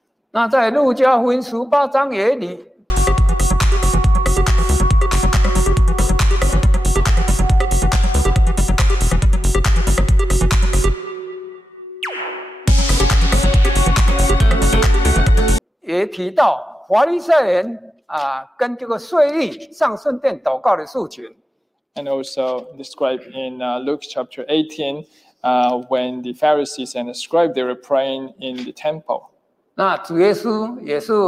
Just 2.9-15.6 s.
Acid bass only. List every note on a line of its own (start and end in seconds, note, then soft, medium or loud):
3.07 3.11 G4 loud
3.29 3.33 E3 medium
3.50 3.53 F#3 medium
3.72 3.76 G4 loud
3.93 3.98 E3 medium
4.15 4.18 F#3 medium
4.37 4.41 G4 loud
4.58 4.63 E3 medium
4.80 4.82 F#3 medium
5.01 5.06 G4 loud
5.23 5.26 F#3 loud
5.34 5.36 G3 medium
5.45 5.49 G3 medium
5.55 5.60 F#3 medium
5.66 5.73 G4 medium
5.88 5.92 E3 medium
5.98 6.01 G3 medium
6.09 6.12 F#3 medium
6.31 6.35 G4 loud
6.52 6.57 E3 medium
6.63 6.66 G3 medium
6.74 6.77 F#3 medium
6.96 7.00 G4 loud
7.17 7.21 E3 medium
7.28 7.31 G3 medium
7.39 7.41 F#3 medium
7.60 7.65 G4 loud
7.82 7.86 E3 medium
7.93 7.95 G3 medium
8.03 8.06 F#3 medium
8.25 8.29 G4 loud
8.47 8.51 E3 medium
8.57 8.60 G3 medium
8.68 8.71 F#3 medium
8.90 8.94 G4 loud
9.11 9.16 E3 medium
9.22 9.25 G3 medium
9.33 9.36 F#3 medium
9.55 9.59 G4 loud
9.76 9.80 E3 medium
9.87 9.90 G3 medium
9.98 10.00 F#3 medium
10.19 10.24 G4 loud
10.41 10.45 E3 medium
10.52 10.54 G3 medium
10.62 10.65 F#3 medium
10.84 10.88 G4 loud
12.68 12.70 G3 medium
12.78 12.81 F#3 medium
13.00 13.04 G4 loud
13.21 13.26 E3 medium
13.32 13.35 G3 medium
13.43 13.46 F#3 medium
13.65 13.69 G4 loud
13.86 13.91 E3 medium
13.97 14.00 G3 medium
14.08 14.10 F#3 medium
14.29 14.34 G4 loud
14.51 14.55 E3 medium
14.62 14.64 G3 medium
14.73 14.75 F#3 medium
14.94 14.98 G4 loud
15.16 15.20 E3 medium
15.27 15.29 G3 medium
15.37 15.40 F#3 medium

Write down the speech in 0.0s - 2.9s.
那在路加福音十八章也里